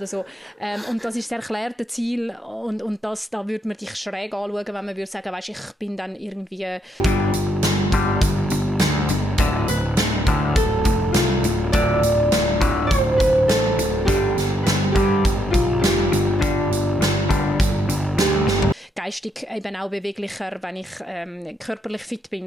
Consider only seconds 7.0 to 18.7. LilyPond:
<<
  \new Staff \with { instrumentName = "Harp" } { \time 4/4 \key g \mixolydian \tempo 4 = 102 g'2. r4 | r8 b'4. a'4 f'8. r16 | d''2 c''8 b'8 a'8. r16 | g'4 b'8 g'4 f'8 g'4 |
d'2. g'4 | }
  \new Staff \with { instrumentName = "Clean electric guitar" } { \clef bass \time 4/4 \key g \mixolydian <g, d g>8 <g, d>8 <g, d>8 <g, d g>8 <g, d>8 <g, d>8 <g, d>8 <g, d>8 | <d, a, d>8 <d, a,>8 <d, a,>8 <d, a, d>8 <d, a,>8 <d, a,>8 <d, a,>8 <d, a,>8 | <d, a, d>8 <d, a,>8 <d, a,>8 <d, a, d>8 <d, a,>8 <d, a,>8 <d, a,>8 <d, a,>8 | <g, d g>8 <g, d>8 <g, d>8 <g, d g>8 <g, d>8 <g, d>8 <g, d>8 <g, d>8 |
<g, d g>8 <g, d>8 <g, d>8 <g, d g>8 d8 <g, d>8 <g, d>8 <g, d>8 | }
  \new Staff \with { instrumentName = "Picked electric bass" } { \clef bass \time 4/4 \key g \mixolydian g,,8 g,,8 g,,8 g,,8 g,,8 g,,8 d,8 g,,8 | d,,8 d,,8 d,,8 d,8 d,,8 f,,8 c,8 d,,8 | d,,8 d,,8 d,,8 d,,8 d,,8 d,,8 a,,8 d,,8 | g,,8 g,,8 g,,8 g,8 g,,8 b,,8 f,,8 g,,8 |
g,,8 g,,8 g,,8 g,,8 g,,8 g,,8 d,8 g,,8 | }
  \new DrumStaff \with { instrumentName = "Drums" } \drummode { \time 4/4 <hh bd>8 hh8 <hh sn>8 <hh bd>8 <hh bd>8 hh8 <hh sn>8 hh8 | <hh bd>8 hh8 <hh sn>8 <hh bd>8 <hh bd>8 <hh bd>8 <hh sn>8 hh8 | <hh bd>8 hh8 <hh sn>8 <hh bd>8 <hh bd>8 <hh bd>8 <hh sn>8 hh8 | <hh bd>8 <hh sn>8 <hh sn>8 <hh bd>8 <hh bd>8 <hh bd>8 <hh sn>8 hh8 |
<hh bd>8 hh8 <hh sn>8 <hh bd>8 <hh bd>8 hh8 <hh sn>8 sn16 tomfh16 | }
>>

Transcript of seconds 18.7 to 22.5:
geistig eben auch beweglicher, wenn ich ähm, körperlich fit bin.